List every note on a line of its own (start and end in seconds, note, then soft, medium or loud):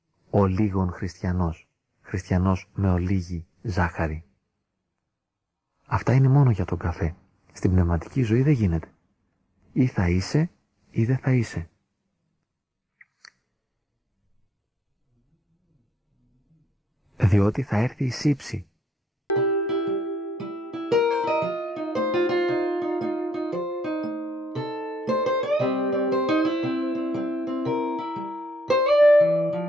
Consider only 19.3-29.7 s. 19.30 20.91 G4 loud
19.36 19.83 C3 medium
19.36 19.68 E4 medium
19.69 20.39 E4 medium
19.87 20.35 G3 medium
20.40 20.87 G3 medium
20.40 20.72 E4 medium
20.73 21.22 E4 soft
20.91 21.39 G3 medium
20.91 21.42 A#4 loud
21.10 21.27 C5 medium
21.23 21.41 E4 soft
21.23 21.95 D#5 medium
21.42 21.90 F3 medium
21.42 22.13 F4 medium
21.76 22.48 D#4 medium
21.95 22.43 A3 medium
21.95 22.64 C5 medium
22.14 22.28 F4 medium
22.29 23.85 F4 medium
22.48 22.95 C3 medium
22.48 22.80 D#4 soft
22.82 23.00 D#4 soft
23.01 23.48 A3 medium
23.01 23.32 D#4 soft
23.34 23.50 D#4 soft
23.52 23.99 F3 medium
23.52 25.08 C5 medium
23.84 25.56 D#4 soft
24.03 24.51 A3 medium
24.55 25.02 C3 medium
24.55 25.56 A4 medium
25.07 25.54 A3 medium
25.07 25.25 C5 medium
25.26 25.42 C5 loud
25.43 25.97 D#5 medium
25.59 26.06 C3 medium
25.59 26.11 G3 soft
25.59 25.92 C4 medium
25.59 26.44 G4 medium
25.92 26.28 C4 soft
25.97 26.11 C#5 medium
26.12 26.58 G3 medium
26.12 26.80 C5 medium
26.29 26.45 D#4 loud
26.45 27.97 E4 medium
26.63 27.10 C3 medium
26.63 26.94 C4 medium
26.95 27.14 C4 soft
27.14 27.62 G3 medium
27.14 27.46 C4 soft
27.47 27.98 C4 soft
27.65 28.13 C3 medium
27.65 28.69 A#4 medium
27.98 29.00 E4 medium
28.16 28.64 G3 medium
28.68 29.16 C3 medium
28.68 28.88 C5 loud
28.88 29.68 D5 medium
29.01 29.68 E4 soft
29.20 29.52 E3 medium
29.53 29.68 F3 medium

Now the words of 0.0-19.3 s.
ο λίγον χριστιανός, χριστιανός με ολίγη ζάχαρη. Αυτά είναι μόνο για τον καφέ. Στην πνευματική ζωή δεν γίνεται. Ή θα είσαι ή δεν θα είσαι. Διότι θα έρθει η σύψη.